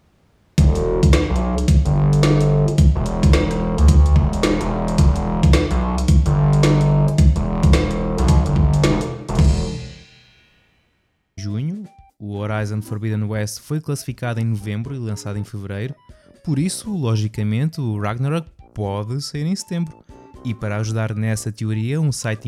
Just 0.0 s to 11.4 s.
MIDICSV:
0, 0, Header, 1, 3, 480
1, 0, Start_track
1, 0, Key_signature, 1, "minor"
1, 0, Tempo, 550459
1, 505, Time_signature, 4, 2, 24, 8
1, 9918, End_track
2, 0, Start_track
2, 0, Title_t, "Analog synth bass"
2, 0, Program_c, 0, 38
2, 506, Note_on_c, 0, 28, 99
2, 873, Note_off_c, 0, 28, 0
2, 1135, Note_on_c, 0, 35, 98
2, 1352, Note_off_c, 0, 35, 0
2, 1617, Note_on_c, 0, 31, 99
2, 2313, Note_off_c, 0, 31, 0
2, 2577, Note_on_c, 0, 28, 97
2, 3273, Note_off_c, 0, 28, 0
2, 3297, Note_on_c, 0, 38, 97
2, 3611, Note_off_c, 0, 38, 0
2, 3626, Note_on_c, 0, 28, 94
2, 3993, Note_off_c, 0, 28, 0
2, 4015, Note_on_c, 0, 28, 95
2, 4330, Note_off_c, 0, 28, 0
2, 4345, Note_on_c, 0, 28, 100
2, 4713, Note_off_c, 0, 28, 0
2, 4977, Note_on_c, 0, 35, 99
2, 5193, Note_off_c, 0, 35, 0
2, 5458, Note_on_c, 0, 31, 100
2, 6153, Note_off_c, 0, 31, 0
2, 6418, Note_on_c, 0, 28, 97
2, 7113, Note_off_c, 0, 28, 0
2, 7138, Note_on_c, 0, 35, 99
2, 7353, Note_off_c, 0, 35, 0
2, 7380, Note_on_c, 0, 31, 102
2, 7693, Note_off_c, 0, 31, 0
2, 7707, Note_on_c, 0, 28, 101
2, 7834, Note_off_c, 0, 28, 0
2, 8100, Note_on_c, 0, 28, 96
2, 8172, Note_off_c, 0, 28, 0
2, 8186, Note_on_c, 0, 28, 102
2, 8409, Note_off_c, 0, 28, 0
2, 9918, End_track
3, 0, Start_track
3, 0, Title_t, "Drums"
3, 505, Note_on_c, 9, 36, 120
3, 505, Note_on_c, 9, 42, 79
3, 593, Note_off_c, 9, 36, 0
3, 593, Note_off_c, 9, 42, 0
3, 657, Note_on_c, 9, 42, 39
3, 745, Note_off_c, 9, 42, 0
3, 897, Note_on_c, 9, 36, 111
3, 898, Note_on_c, 9, 42, 57
3, 984, Note_off_c, 9, 36, 0
3, 985, Note_off_c, 9, 42, 0
3, 986, Note_on_c, 9, 38, 121
3, 986, Note_on_c, 9, 42, 86
3, 1073, Note_off_c, 9, 38, 0
3, 1073, Note_off_c, 9, 42, 0
3, 1183, Note_on_c, 9, 42, 38
3, 1270, Note_off_c, 9, 42, 0
3, 1379, Note_on_c, 9, 42, 57
3, 1466, Note_off_c, 9, 42, 0
3, 1466, Note_on_c, 9, 36, 108
3, 1466, Note_on_c, 9, 42, 84
3, 1553, Note_off_c, 9, 36, 0
3, 1554, Note_off_c, 9, 42, 0
3, 1618, Note_on_c, 9, 42, 38
3, 1705, Note_off_c, 9, 42, 0
3, 1857, Note_on_c, 9, 42, 40
3, 1945, Note_off_c, 9, 42, 0
3, 1946, Note_on_c, 9, 38, 116
3, 1946, Note_on_c, 9, 42, 83
3, 2033, Note_off_c, 9, 38, 0
3, 2033, Note_off_c, 9, 42, 0
3, 2098, Note_on_c, 9, 42, 41
3, 2185, Note_off_c, 9, 42, 0
3, 2337, Note_on_c, 9, 42, 40
3, 2425, Note_off_c, 9, 42, 0
3, 2426, Note_on_c, 9, 36, 125
3, 2426, Note_on_c, 9, 42, 86
3, 2513, Note_off_c, 9, 36, 0
3, 2513, Note_off_c, 9, 42, 0
3, 2666, Note_on_c, 9, 42, 41
3, 2753, Note_off_c, 9, 42, 0
3, 2818, Note_on_c, 9, 36, 114
3, 2819, Note_on_c, 9, 42, 59
3, 2905, Note_off_c, 9, 36, 0
3, 2906, Note_off_c, 9, 42, 0
3, 2907, Note_on_c, 9, 38, 123
3, 2907, Note_on_c, 9, 42, 86
3, 2994, Note_off_c, 9, 38, 0
3, 2994, Note_off_c, 9, 42, 0
3, 3059, Note_on_c, 9, 37, 37
3, 3059, Note_on_c, 9, 42, 38
3, 3146, Note_off_c, 9, 37, 0
3, 3146, Note_off_c, 9, 42, 0
3, 3299, Note_on_c, 9, 42, 57
3, 3386, Note_off_c, 9, 42, 0
3, 3387, Note_on_c, 9, 36, 109
3, 3387, Note_on_c, 9, 42, 88
3, 3474, Note_off_c, 9, 36, 0
3, 3474, Note_off_c, 9, 42, 0
3, 3539, Note_on_c, 9, 42, 40
3, 3626, Note_off_c, 9, 42, 0
3, 3626, Note_on_c, 9, 36, 65
3, 3713, Note_off_c, 9, 36, 0
3, 3778, Note_on_c, 9, 42, 38
3, 3865, Note_off_c, 9, 42, 0
3, 3865, Note_on_c, 9, 38, 125
3, 3865, Note_on_c, 9, 42, 85
3, 3953, Note_off_c, 9, 38, 0
3, 3953, Note_off_c, 9, 42, 0
3, 4018, Note_on_c, 9, 42, 41
3, 4105, Note_off_c, 9, 42, 0
3, 4257, Note_on_c, 9, 42, 39
3, 4344, Note_off_c, 9, 42, 0
3, 4345, Note_on_c, 9, 42, 80
3, 4346, Note_on_c, 9, 36, 124
3, 4432, Note_off_c, 9, 42, 0
3, 4433, Note_off_c, 9, 36, 0
3, 4497, Note_on_c, 9, 42, 37
3, 4584, Note_off_c, 9, 42, 0
3, 4737, Note_on_c, 9, 42, 57
3, 4738, Note_on_c, 9, 36, 110
3, 4825, Note_off_c, 9, 36, 0
3, 4825, Note_off_c, 9, 42, 0
3, 4825, Note_on_c, 9, 38, 127
3, 4825, Note_on_c, 9, 42, 79
3, 4913, Note_off_c, 9, 38, 0
3, 4913, Note_off_c, 9, 42, 0
3, 4976, Note_on_c, 9, 42, 37
3, 5064, Note_off_c, 9, 42, 0
3, 5217, Note_on_c, 9, 42, 56
3, 5304, Note_off_c, 9, 42, 0
3, 5304, Note_on_c, 9, 42, 85
3, 5306, Note_on_c, 9, 36, 115
3, 5391, Note_off_c, 9, 42, 0
3, 5393, Note_off_c, 9, 36, 0
3, 5457, Note_on_c, 9, 42, 38
3, 5544, Note_off_c, 9, 42, 0
3, 5696, Note_on_c, 9, 42, 38
3, 5783, Note_off_c, 9, 42, 0
3, 5784, Note_on_c, 9, 38, 122
3, 5784, Note_on_c, 9, 42, 78
3, 5871, Note_off_c, 9, 38, 0
3, 5871, Note_off_c, 9, 42, 0
3, 5937, Note_on_c, 9, 42, 38
3, 6024, Note_off_c, 9, 42, 0
3, 6176, Note_on_c, 9, 42, 39
3, 6263, Note_off_c, 9, 42, 0
3, 6264, Note_on_c, 9, 42, 78
3, 6265, Note_on_c, 9, 36, 127
3, 6351, Note_off_c, 9, 42, 0
3, 6352, Note_off_c, 9, 36, 0
3, 6416, Note_on_c, 9, 42, 36
3, 6504, Note_off_c, 9, 42, 0
3, 6656, Note_on_c, 9, 42, 55
3, 6657, Note_on_c, 9, 36, 112
3, 6744, Note_off_c, 9, 36, 0
3, 6744, Note_off_c, 9, 42, 0
3, 6744, Note_on_c, 9, 38, 127
3, 6744, Note_on_c, 9, 42, 84
3, 6831, Note_off_c, 9, 38, 0
3, 6831, Note_off_c, 9, 42, 0
3, 6895, Note_on_c, 9, 42, 35
3, 6982, Note_off_c, 9, 42, 0
3, 7136, Note_on_c, 9, 42, 54
3, 7224, Note_off_c, 9, 42, 0
3, 7224, Note_on_c, 9, 42, 81
3, 7225, Note_on_c, 9, 36, 110
3, 7311, Note_off_c, 9, 42, 0
3, 7312, Note_off_c, 9, 36, 0
3, 7377, Note_on_c, 9, 42, 38
3, 7464, Note_off_c, 9, 42, 0
3, 7465, Note_on_c, 9, 36, 69
3, 7552, Note_off_c, 9, 36, 0
3, 7617, Note_on_c, 9, 42, 37
3, 7704, Note_off_c, 9, 42, 0
3, 7705, Note_on_c, 9, 38, 120
3, 7705, Note_on_c, 9, 42, 75
3, 7792, Note_off_c, 9, 38, 0
3, 7792, Note_off_c, 9, 42, 0
3, 7857, Note_on_c, 9, 42, 38
3, 7944, Note_off_c, 9, 42, 0
3, 8097, Note_on_c, 9, 42, 35
3, 8156, Note_off_c, 9, 42, 0
3, 8156, Note_on_c, 9, 42, 30
3, 8186, Note_on_c, 9, 36, 112
3, 8186, Note_on_c, 9, 49, 82
3, 8236, Note_off_c, 9, 42, 0
3, 8236, Note_on_c, 9, 42, 23
3, 8273, Note_off_c, 9, 36, 0
3, 8273, Note_off_c, 9, 49, 0
3, 8324, Note_off_c, 9, 42, 0
3, 9918, End_track
0, 0, End_of_file